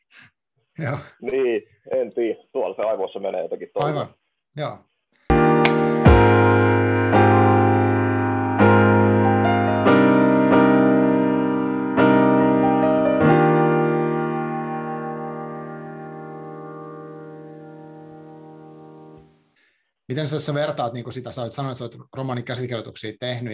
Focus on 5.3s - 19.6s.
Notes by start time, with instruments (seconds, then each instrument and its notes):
Already playing: grand piano D#3 A#3 D4 F4 G4
5.64 finger snap, closed hi-hat
6.05 grand piano G#2 G#3 C4 F4 A#4, kick, closed hi-hat
7.13 grand piano G#2 G#3 C4 F4 G4
8.59 grand piano G#2 G#3 C4 F4 A#4
9.25 grand piano G5
9.44 grand piano F5
9.67 grand piano D#5
9.86 grand piano C3 G3 D4 D#4 A#4
10.51 grand piano C3 G3 D4 D#4 A#4
11.97 grand piano C3 G3 D4 D#4 A#4
12.40 grand piano A#5
12.63 grand piano G5
12.83 grand piano D#5
13.05 grand piano D5
13.20 grand piano D#3 A#3
13.25 grand piano D4 F4
13.29 grand piano G4